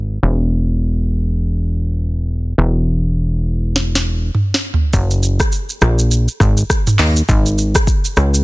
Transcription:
0.00 0.19 G#1 medium
0.23 2.54 E1 medium
2.58 4.31 E1 medium
3.76 snare medium
3.95 snare medium
4.35 mid tom medium
4.54 snare medium
4.74 floor tom medium
4.93 5.40 F#1 loud
4.93 kick loud
4.93 shaker medium
5.11 shaker medium
5.23 shaker medium
5.40 kick loud
5.40 cross-stick loud
5.40 shaker medium
5.52 shaker medium
5.69 shaker medium
5.81 6.28 A#1 loud
5.81 cross-stick loud
5.81 shaker soft
5.99 shaker medium
6.11 shaker medium
6.28 shaker medium
6.40 6.63 G#1 loud
6.40 kick medium
6.40 cross-stick medium
6.40 shaker medium
6.57 shaker medium
6.70 kick medium
6.70 cross-stick medium
6.70 shaker medium
6.87 mid tom loud
6.87 shaker medium
6.99 7.22 D#2 loud
6.99 clap loud
6.99 open hi-hat medium
6.99 shaker medium
7.16 shaker medium
7.29 7.75 G#1 loud
7.29 kick loud
7.29 shaker medium
7.46 shaker medium
7.58 shaker medium
7.75 kick medium
7.75 cross-stick loud
7.75 shaker medium
7.87 kick medium
7.87 shaker medium
8.05 shaker medium
8.17 8.43 C#2 medium
8.17 cross-stick loud
8.17 shaker soft
8.34 shaker medium

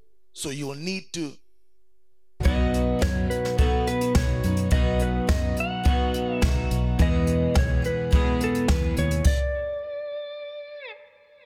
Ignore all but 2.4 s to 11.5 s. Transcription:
2.43 2.92 B1 medium
2.43 3.01 B2 medium
2.43 2.98 F#3 medium
2.43 3.00 B3 medium
2.43 3.00 D#4 medium
2.43 3.02 F#4 medium
2.43 3.04 D#5 medium
2.43 kick loud
2.43 closed hi-hat medium
2.74 closed hi-hat medium
2.99 3.26 F#2 medium
2.99 3.57 F#3 medium
2.99 3.59 D#4 medium
2.99 3.30 C#5 medium
2.99 kick loud
2.99 snare loud
2.99 closed hi-hat medium
3.03 3.59 F#4 medium
3.30 3.59 B4 medium
3.30 closed hi-hat medium
3.45 snare soft
3.58 4.16 B2 medium
3.58 4.15 F#3 medium
3.58 4.16 B3 medium
3.58 4.16 D#4 medium
3.58 4.17 F#4 medium
3.58 3.88 A4 medium
3.58 kick loud
3.58 closed hi-hat medium
3.87 4.16 B4 medium
3.87 closed hi-hat medium
4.01 closed hi-hat medium
4.15 4.39 B1 medium
4.15 4.44 F#3 medium
4.15 4.45 B3 medium
4.15 4.44 D#4 medium
4.15 4.43 F#4 medium
4.15 4.72 C#5 medium
4.15 kick loud
4.15 snare loud
4.15 closed hi-hat medium
4.43 4.67 F#2 medium
4.43 4.71 B3 soft
4.43 4.72 D#4 soft
4.43 4.72 F#4 soft
4.43 closed hi-hat medium
4.57 closed hi-hat medium
4.70 5.19 B1 medium
4.70 5.28 B2 medium
4.70 5.26 F#3 medium
4.70 5.29 B3 medium
4.70 5.28 D#4 medium
4.70 5.29 F#4 medium
4.70 5.02 D#5 medium
4.70 kick loud
4.70 closed hi-hat medium
4.99 5.31 B4 medium
4.99 closed hi-hat medium
5.27 5.52 F#2 medium
5.27 5.83 F#3 medium
5.27 5.85 B3 medium
5.27 5.85 D#4 medium
5.27 5.85 F#4 medium
5.27 5.58 D#5 medium
5.27 kick loud
5.27 snare loud
5.27 closed hi-hat medium
5.57 6.35 F#5 loud
5.57 closed hi-hat medium
5.83 6.41 B2 medium
5.83 6.40 F#3 medium
5.83 6.41 B3 medium
5.83 6.42 D#4 medium
5.83 6.42 F#4 medium
5.83 kick medium
5.83 closed hi-hat medium
6.14 closed hi-hat medium
6.35 6.68 E5 loud
6.41 6.66 B1 medium
6.41 6.98 F#3 medium
6.41 6.98 B3 medium
6.41 6.99 D#4 medium
6.41 7.00 F#4 medium
6.41 kick loud
6.41 snare loud
6.41 closed hi-hat medium
6.71 6.94 B1 medium
6.71 closed hi-hat medium
6.99 7.55 E2 medium
6.99 7.46 E2 medium
6.99 7.55 B2 medium
6.99 7.53 E3 medium
6.99 7.54 G#3 medium
6.99 7.55 B3 medium
6.99 7.56 G#4 medium
6.99 7.59 D#5 medium
6.99 kick medium
6.99 closed hi-hat medium
7.27 closed hi-hat medium
7.55 7.79 B1 medium
7.55 7.83 G#3 medium
7.55 7.83 B3 medium
7.55 7.81 G#4 medium
7.55 7.85 C#5 medium
7.55 kick loud
7.55 snare loud
7.55 closed hi-hat medium
7.82 8.11 E3 soft
7.82 8.12 G#3 soft
7.82 8.12 B3 soft
7.82 8.11 G#4 soft
7.82 8.43 B4 medium
7.82 closed hi-hat medium
8.11 8.68 E2 medium
8.11 8.68 B2 medium
8.11 8.67 E3 medium
8.11 8.68 G#3 medium
8.11 8.69 B3 medium
8.11 8.69 G#4 medium
8.11 kick medium
8.11 closed hi-hat soft
8.41 8.71 A4 medium
8.41 closed hi-hat medium
8.55 closed hi-hat medium
8.68 8.92 E2 medium
8.68 9.26 B3 medium
8.68 9.26 G#4 medium
8.68 8.96 B4 medium
8.68 kick loud
8.68 snare loud
8.68 closed hi-hat medium
8.97 9.20 D#2 medium
8.97 9.26 C#5 medium
8.97 closed hi-hat medium
9.11 closed hi-hat medium
9.24 10.91 D5 medium
9.24 kick loud
9.24 crash medium

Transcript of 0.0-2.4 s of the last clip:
So, you will need to